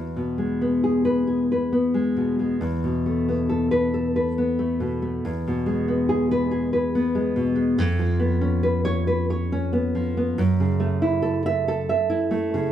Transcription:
nylon-string guitar
Already playing: E2
0.16 B2
0.38 G#3
0.61 B3
0.84 G#4
1.05 B4
1.27 G#4
1.52 B4
1.73 B3
1.94 G#3
2.17 B2
2.39 G#3
2.61 E2
2.84 B2
3.06 A3
3.29 B3
3.49 A4
3.71 B4
3.94 A4
4.16 B4
4.38 B3
4.59 A3
4.80 B2
5.02 A3
5.25 E2
5.48 B2
5.66 G#3
5.88 B3
6.09 G#4
6.31 B4
6.51 G#4
6.73 B4
6.95 B3
7.15 G#3
7.36 B2
7.56 G#3
7.78 F2
7.99 F3
8.19 B3
8.41 C#4
8.63 B4
8.85 C#5
9.07 B4
9.30 C#5
9.52 C#4
9.73 B3
9.95 F3
10.17 B3
10.38 F#2
10.60 C#3
10.80 A3
11.02 E4
11.22 A4
11.46 E5
11.68 A4
11.89 E5
12.10 E4
12.31 A3
12.54 C#3

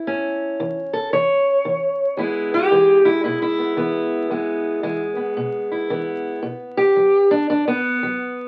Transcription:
steel-string acoustic guitar
Already playing: E4
0.07 A2 C#4
0.60 E3
0.93 A4
1.13 E3 C#5
1.65 E3
2.17 E2 G#3 B3 E4
2.54 G4
2.72 E3 G#3
3.05 G#3 E4
3.24 B2 E4
3.42 E4
3.59 B3
3.77 E3 B3
4.30 E2 G#3 B3
4.83 E3 G#3
5.16 B3
5.37 B2
5.71 E4
5.90 E3 B3
6.43 B2
6.77 G4
6.96 F#3
7.31 D4
7.50 F#2 D4
7.68 B3
8.03 F#3

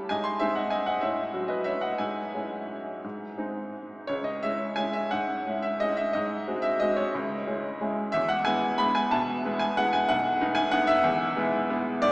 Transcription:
upright piano
Already playing: A2 G3 C#4 G4 C#5 A5
0.09 G#2 D#5 G#5
0.24 G#5 C6
0.39 G#3 C4 D#4 C5 E5
0.55 D#5 F#5
0.70 D#5 G#5
0.86 D#5 F#5
1.01 A2 C#5 E5
1.34 F#3 C#4 F#4
1.48 B4 D#5
1.64 C#5 E5
1.81 D#5 F#5
1.98 G#2 E5 G#5
2.35 G#3 C#4 E4
3.04 G#2
3.38 G#3 C4 D#4
4.07 C#2 C#5
4.24 D#5
4.43 G#3 C#4 E4 E5
4.76 G#3 C#4 E4 G#5
4.93 E5
5.11 G#2 F#5
5.46 G#3 C#4 E4
5.62 E5
5.80 G#3 C#4 E4 D#5
5.97 E5
6.13 G#2 D#5
6.48 G#3 C4 F#4
6.62 E5
6.80 G#3 C4 F#4 D#5
6.96 C#5
7.15 C#2
7.47 G#3 C#4 E4
7.81 G#3 C#4 E4
8.12 E2 E5
8.29 F#5
8.45 G#3 B3 E4 G#5
8.78 G#3 B3 E4 B5
8.95 G#5
9.11 B2 A5
9.45 G#3 B3 E4
9.59 G#5
9.77 G#3 B3 E4 F#5
9.93 G#5
10.09 B1 F#5
10.40 A3 B3 D#4
10.55 G#5
10.71 A3 B3 D#4 F#5
10.87 E5
11.04 E2
11.37 G#3 B3 E4
11.70 G#3 B3 E4
12.02 G#2 D5

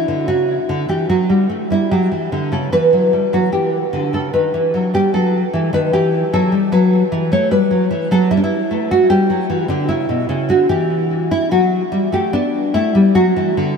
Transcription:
nylon-string guitar
Already playing: E4
0.08 D3
0.28 C#3 F#4
0.69 D3
0.89 E3 G4
1.09 F#3 F#4
1.30 G3
1.49 A3
1.70 G3 E4
1.91 F#3 G4
2.12 E3
2.32 D3
2.52 C#3 A4
2.72 E3 E4 B4
2.93 F#3
3.13 G3
3.33 F#3 F#4
3.52 E3 G4
3.93 D3
4.13 C#3 A4
4.33 D#3 B4
4.54 E3
4.74 F#3
4.94 G3 G4
5.14 F#3 A4
5.53 E3
5.73 D#3 B4
5.93 E3 E4 G4
6.33 F#3 A4
6.52 G3
6.72 F#3 B4
7.12 E3
7.32 A3 C#5
7.51 G3 B4
7.71 F#3
7.91 E3
8.11 F#3 A4
8.31 G3 E4
8.37 D4
8.44 E4
8.71 A3
8.91 F#4
9.10 G3 G4
9.30 F#3
9.50 E3
9.68 D3 D4
9.89 C#3 E4
10.09 B2
10.29 C#3
10.49 D3 F#4
10.69 E3 G4
11.31 E4
11.51 F#3 F#4
11.92 G3
12.12 A3 G4
12.33 B3 D4
12.74 A3 E4
12.95 G3
13.15 F#3 F#4
13.36 E3
13.57 D3

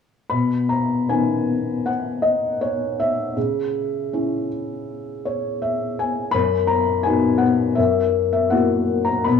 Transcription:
felt piano
0.29 B2 B5
0.69 A#5
1.09 D#3 B3 C#4 G#5
1.86 F#5
2.22 D#5
2.62 C#5
3.00 E5
3.37 C#3
4.13 C#4 E4
5.25 C#5
5.62 E5
5.99 G#5
6.31 F#2 B5
6.67 A#5
7.03 B3 D#4 F#4 G#5
7.38 F#5
7.75 F#2 E5
8.33 E5
8.50 A#3 E4 F#4 F#5
9.05 A#5
9.24 B2 B5

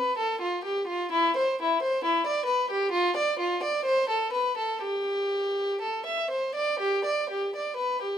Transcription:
violin
Already playing: B4
0.18 A4
0.41 F4
0.64 G4
0.87 F4
1.12 E4
1.37 C5
1.62 E4
1.82 C5
2.04 E4
2.27 D5
2.46 B4
2.71 G4
2.92 F4
3.17 D5
3.39 F4
3.63 D5
3.85 C5
4.09 A4
4.33 B4
4.57 A4
4.82 G4
5.81 A4
6.06 E5
6.31 C5
6.55 D5
6.80 G4
7.05 D5
7.30 G4
7.56 D5
7.77 B4
8.02 G4

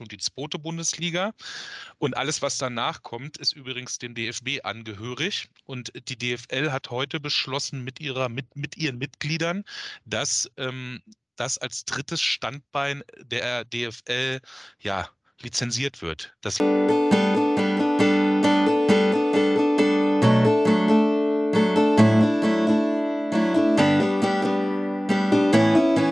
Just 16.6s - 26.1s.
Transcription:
steel-string acoustic guitar
Already playing: G3 B3 D4 A4
16.88 B3 D4 A4
17.11 G3 B3 D4 A4
17.35 B3 D4 A4
17.57 G3 B3 D4 A4
17.77 B3 D4 A4
17.99 G3 B3 D4 A4
18.43 G3 B3 D4 A4
18.66 B3 D4 A4
18.88 G3 B3 D4 A4
19.12 B3 D4 A4
19.33 G3 B3 D4 A4
19.56 B3 D4 A4
19.78 G3 B3 D4 A4
20.22 B2 F#3 A3 D4 A4
20.45 A3 D4 A4
20.65 F#3 A3 D4 A4
20.88 A3 D4 A4
21.53 F#3 A3 D4 A4
21.76 A3 D4 A4
21.97 A2 F#3 A3 D4 E4
22.21 A3 D4 E4
22.42 F#3 A3 D4 E4
22.67 A3 D4 E4
23.32 F#3 A3 D4 E4
23.54 A3 D4 E4
23.77 G2 D3 G3 B3 D4 G4
24.00 G3 B3 D4 G4
24.22 G3 B3 D4 G4
24.42 G3 B3 D4 G4
25.09 G3 B3 D4 G4
25.32 G3 B3 D4 G4
25.53 A2 E3 B3 C#4 E4
25.75 B3 C#4 E4
25.96 E3 B3 C#4 E4

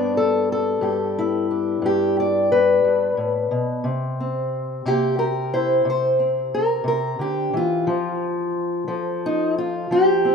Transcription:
steel-string acoustic guitar
Already playing: G2 B3 D4 D5
0.17 A4
0.52 A4
0.81 G2 G4
1.19 E4
1.51 D4
1.82 G2 G4
2.20 D5
2.52 B4
2.84 G2
3.17 A2
3.51 B2
3.84 C3
4.20 C4
4.86 C3 A#3 G4
5.19 G4 A#4
5.54 E4 C5
5.85 C3
5.90 C5
6.19 C4
6.54 A#4
6.84 C3 A#4
7.19 D3 G4
7.54 E3 F4
7.87 F3
8.88 F3 A4
9.26 D#4
9.58 F4
9.91 F3 G4
10.25 C4

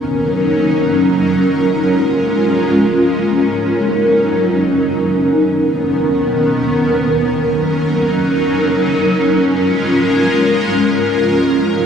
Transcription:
ambient pad
Already playing: F#3 C#4 D#4 A#4
1.11 G#3 C#4 F4
3.06 F#3 D#4
5.01 D#3 B3 C#4 A#4
6.96 F#3 D#4
8.91 G#3 F4 A#4
10.86 F#3 D#4

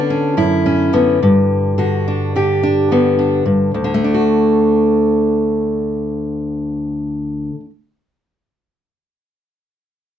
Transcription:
steel-string acoustic guitar
Already playing: D3 B3 D4
0.10 C#4
0.37 F#2 E4
0.66 C#4
0.93 D3 B3
1.23 G2
1.78 D3 F#4
2.08 D4
2.36 D3 G4
2.63 D4
2.92 D3 B3
3.19 D4
3.46 G2
3.74 D2
3.84 D3
3.94 A3
4.04 D4
4.14 F#4

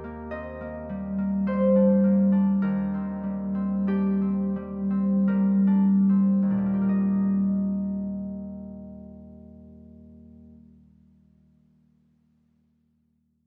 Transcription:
harp
Already playing: D#2 G4 A#4
0.04 A#3
0.31 C4 D#5
0.61 A#3
0.89 G3
1.18 A#3
1.47 G3 C5
1.76 D4
2.04 A#3
2.32 D4
2.62 D#2 A#4
2.94 C4
3.23 G3
3.55 C4
3.87 D4 G4
4.21 C4
4.56 G3
4.90 C4
5.28 G3 A#4
5.67 D4
6.09 C4
6.42 D#2
6.50 A#2 D4
6.58 G3
6.66 A#3
6.73 G4
6.81 A#4
6.89 D#5

